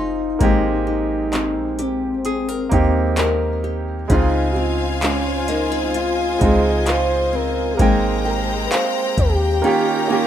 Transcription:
Already playing: 808-style bass F1, nylon-string guitar F3 C4 D#4 G#4, grand piano G#3 C4 D#4 F4, soft synth lead D#4, synth bell A#5 C6
0.39 808-style bass G#1, nylon-string guitar G#3, grand piano A#3 C4 D#4, kick, closed hi-hat
0.43 grand piano G4
0.87 soft synth lead D#4, nylon-string guitar G4
1.33 nylon-string guitar C4, clap, closed hi-hat
1.56 808-style bass A#1
1.79 soft synth lead C4, nylon-string guitar G4, closed hi-hat
2.14 808-style bass G#1
2.25 nylon-string guitar G#4, synth bell D#6, closed hi-hat
2.48 nylon-string guitar A#4
2.69 808-style bass D#2, grand piano A#3 C4 D#4, nylon-string guitar C4, synth bell A#5, kick, closed hi-hat
2.74 grand piano G4
3.17 nylon-string guitar A#4, clap, closed hi-hat
3.64 nylon-string guitar G4
4.08 808-style bass C#2, nylon-string guitar C#3, grand piano G#3 C4 D#4, soft synth lead D#4, string section F4 C5 F5 G#5, synth bell F5, kick, closed hi-hat
4.12 grand piano F4
4.51 soft synth lead G4
4.56 nylon-string guitar C4, soft synth lead F4
5.02 nylon-string guitar G#3, soft synth lead C#4, clap, closed hi-hat
5.48 nylon-string guitar A#3, soft synth lead D#4, synth bell D#5, closed hi-hat
5.72 nylon-string guitar C4
5.94 nylon-string guitar F4, soft synth lead F4, string section D#5, closed hi-hat
6.39 808-style bass C#2, grand piano G#3 C4 D#4, nylon-string guitar G#3, soft synth lead G#4, kick, closed hi-hat
6.43 grand piano F4
6.86 nylon-string guitar F4, soft synth lead C5, clap, closed hi-hat
7.33 nylon-string guitar C4, soft synth lead A#4
7.74 grand piano A#3, soft synth lead G4
7.79 808-style bass G#1, nylon-string guitar G#3, string section G#3 C5 G5 A#5, grand piano C4 D#4 G5, soft synth lead G#4, kick, closed hi-hat
8.25 nylon-string guitar G4, soft synth lead A#4, synth bell G5
8.66 soft synth lead B4
8.71 nylon-string guitar C4, soft synth lead C5, synth bell F5, clap, closed hi-hat
9.18 808-style bass D#2, nylon-string guitar G4, soft synth lead G4, kick, closed hi-hat
9.62 nylon-string guitar D#3, grand piano A#3 C#4 F4, string section D#4 C#5 A#5
9.66 grand piano G4
10.08 grand piano A#3 C#4 F4, nylon-string guitar A#3
10.12 grand piano G4

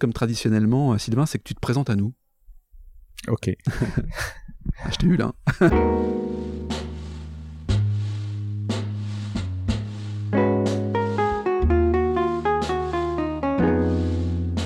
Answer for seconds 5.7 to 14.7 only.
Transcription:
5.71 upright bass D#2, hollow-body jazz guitar G#3 B3 D#4 F#4 A#4, brush sweep
5.76 hollow-body jazz guitar A#4
6.70 brush sweep, snare, hi-hat pedal
7.69 upright bass G#2, brush sweep, snare
8.69 brush sweep, snare, hi-hat pedal
9.35 upright bass F#2, snare
9.68 upright bass G#2, brush sweep, snare
10.33 hollow-body jazz guitar G#3 C#4 F#4
10.38 hollow-body jazz guitar B4
10.66 brush sweep, snare, hi-hat pedal
10.95 hollow-body jazz guitar A#4
11.18 hollow-body jazz guitar G#4
11.31 muted upright bass stroke
11.46 hollow-body jazz guitar F#4
11.62 upright bass D#2, brush sweep
11.70 hollow-body jazz guitar F4
11.94 hollow-body jazz guitar F#4
12.16 hollow-body jazz guitar F4
12.45 hollow-body jazz guitar G#4
12.62 brush sweep, snare, hi-hat pedal
12.69 hollow-body jazz guitar F#4
12.93 hollow-body jazz guitar F4
13.18 hollow-body jazz guitar D#4
13.43 hollow-body jazz guitar C#4
13.58 upright bass F2, hollow-body jazz guitar F3 B3, brush sweep
13.62 hollow-body jazz guitar D#4 G#4
13.67 hollow-body jazz guitar B3
14.57 brush sweep, snare, hi-hat pedal

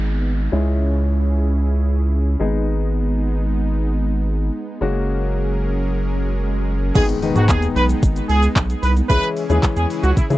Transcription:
Already playing: analog synth bass G#1, grand piano G#3 B3 D#4 G#4, supersaw synth G#3 B3 D#4, downlifter
0.52 analog synth bass C#2, supersaw synth C#3 C#4 E4 G#4, grand piano G#3 C#4 E4 G#4
2.40 analog synth bass G#1, grand piano G#3 B3 D#4 G#4, supersaw synth G#3 B3 D#4
4.81 analog synth bass F#1, supersaw synth F#3 C#4 G#4 A#4, grand piano G#3 A#3 C#4 F#4, swell
6.95 analog synth bass G#1, grand piano D#3 G#3 B3 D#4 G#4, supersaw synth G#3 B3 D#4, horn section G#4, kick, closed hi-hat, crash, impact, shaker
7.09 closed hi-hat, shaker
7.22 grand piano D#3 G#3 B3 D#4 B4, open hi-hat, shaker
7.35 analog synth bass G#2, grand piano D#3 G#3 B3 D#4 G#4, horn section F#4, closed hi-hat, shaker
7.49 analog synth bass D#2, horn section G#4, kick, clap, closed hi-hat, shaker
7.62 closed hi-hat, shaker
7.76 analog synth bass B1, horn section B4, open hi-hat, shaker
7.89 closed hi-hat, shaker
8.03 analog synth bass G#1, kick, closed hi-hat, shaker
8.16 closed hi-hat, shaker
8.29 analog synth bass C#2, horn section G#4, open hi-hat, shaker
8.43 closed hi-hat, shaker
8.56 analog synth bass B1, kick, clap, closed hi-hat, shaker
8.70 closed hi-hat, shaker
8.83 analog synth bass C2, horn section B4, open hi-hat, shaker
8.97 closed hi-hat, shaker
9.09 analog synth bass C#2, supersaw synth C#3 C#4 E4 G#4, grand piano E3 G#3 C#4 E4 G#4, horn section B4, kick, closed hi-hat, shaker
9.23 closed hi-hat, shaker
9.37 open hi-hat, shaker
9.50 analog synth bass D#2, grand piano E3 G#3 C#4 E4 G#4, horn section G#4, closed hi-hat, shaker
9.63 kick, clap, closed hi-hat, shaker
9.77 analog synth bass E2, horn section G#4, closed hi-hat, shaker
9.90 open hi-hat, shaker
10.03 analog synth bass C#2, horn section F#4, closed hi-hat, shaker
10.17 analog synth bass C#3, horn section E4, kick, closed hi-hat, shaker
10.30 analog synth bass C#3, grand piano E3 G#3 C#4 E4 G#4, closed hi-hat, shaker

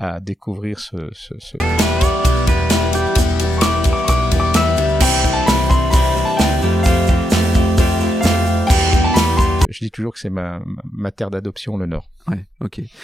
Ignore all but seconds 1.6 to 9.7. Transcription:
Already playing: picked electric bass E1, clean electric guitar E2 G3, steel-string acoustic guitar B3 E4 G4
1.60 pedal steel guitar A4
1.68 shaker
1.78 steel-string acoustic guitar E3 G3 B3 E4 G4, snare, ride, shaker
1.83 pedal steel guitar B4
2.01 steel-string acoustic guitar B3 E4 G4, pedal steel guitar D5, kick, ride, shaker
2.23 picked electric bass B1, clean electric guitar E3, steel-string acoustic guitar G3 B3 E4 G4, kick, ride, shaker
2.37 shaker
2.47 picked electric bass E1, clean electric guitar G3, steel-string acoustic guitar B3 E4 G4, pedal steel guitar B4, kick, ride, shaker
2.70 steel-string acoustic guitar E3 G3 B3 E4 G4, snare, ride, shaker
2.93 clean electric guitar G3, steel-string acoustic guitar B3 E4 G4, pedal steel guitar G4, ride, shaker
3.06 shaker
3.15 picked electric bass E1, clean electric guitar E2, steel-string acoustic guitar E3 G3 B3 E4 G4, kick, ride, shaker
3.39 clean electric guitar G3, steel-string acoustic guitar B3 E4 G4, ride, shaker
3.52 shaker
3.58 grand piano C#6 D6, snare, ride
3.63 steel-string acoustic guitar E3 G3 B3 E4 G4, shaker
3.84 steel-string acoustic guitar B3 E4 G4, kick, ride, shaker
3.93 grand piano D6
3.98 shaker
4.05 grand piano C#6, ride
4.09 picked electric bass B1, clean electric guitar E3, steel-string acoustic guitar G3 B3 E4 G4, grand piano D6, kick, shaker
4.31 picked electric bass E1, clean electric guitar G3, steel-string acoustic guitar B3 E4 G4, kick, ride, shaker
4.40 grand piano D6
4.54 picked electric bass E2, steel-string acoustic guitar E3 G3 B3 E4 G4, grand piano E5 E6, snare, ride, shaker
4.76 picked electric bass D2, clean electric guitar G3, steel-string acoustic guitar E4 G4, ride, shaker
4.80 steel-string acoustic guitar B3
4.88 shaker
5.00 picked electric bass C2, steel-string acoustic guitar C3 G3 C4 E4 G4, clean electric guitar E3, grand piano G5, kick, crash, shaker
5.24 clean electric guitar G3, steel-string acoustic guitar C4 E4 G4, kick, shaker
5.33 grand piano A5
5.46 picked electric bass C2, clean electric guitar E3, steel-string acoustic guitar G3 C4 E4 G4, grand piano B5, snare, open hi-hat, shaker
5.67 steel-string acoustic guitar C4 E4 G4, grand piano C6, kick, shaker
5.73 clean electric guitar G3
5.90 steel-string acoustic guitar C3 G3 C4 E4 G4, clean electric guitar E3, grand piano B5, kick, open hi-hat, shaker
6.15 clean electric guitar G3, steel-string acoustic guitar C4 E4 G4, shaker
6.25 grand piano A5
6.37 picked electric bass D2, clean electric guitar E3, steel-string acoustic guitar G3 C4, grand piano G5, snare, open hi-hat, shaker
6.42 steel-string acoustic guitar E4 G4
6.61 picked electric bass F2, clean electric guitar F3 A3, steel-string acoustic guitar C4 F4 G4, shaker
6.83 steel-string acoustic guitar F3, grand piano F5, kick, open hi-hat, shaker
6.87 steel-string acoustic guitar A3 C4 F4 G4
7.07 clean electric guitar A3, steel-string acoustic guitar F4 G4, kick, shaker
7.11 steel-string acoustic guitar C4
7.30 picked electric bass F2, clean electric guitar F3, steel-string acoustic guitar A3 C4 F4 G4, snare, open hi-hat, shaker
7.54 clean electric guitar A3, steel-string acoustic guitar C4 F4 G4, kick, shaker
7.77 steel-string acoustic guitar F3 A3 C4 F4 G4, kick, open hi-hat, shaker
8.00 clean electric guitar A3, steel-string acoustic guitar C4 F4 G4, shaker
8.21 picked electric bass F2, clean electric guitar F3, steel-string acoustic guitar A3 C4 F4, grand piano F5, shaker
8.25 steel-string acoustic guitar G4, snare, open hi-hat
8.45 steel-string acoustic guitar C4 F4 G4, shaker
8.67 clean electric guitar E2 B2, picked electric bass E2, steel-string acoustic guitar E3 G3 B3 E4 G4, grand piano G5, kick, shaker
8.71 crash
8.92 clean electric guitar E3 G3, steel-string acoustic guitar B3 E4 G4, kick, shaker
9.04 grand piano A5
9.13 picked electric bass E2, clean electric guitar E3, steel-string acoustic guitar G3 B3 E4 G4, grand piano B5, snare, open hi-hat, shaker
9.37 clean electric guitar E3 G3, steel-string acoustic guitar B3 E4 G4, grand piano C6, kick, shaker
9.59 clean electric guitar E2 B2, steel-string acoustic guitar E3 G3 B3 E4 G4, grand piano B5, kick, open hi-hat, shaker

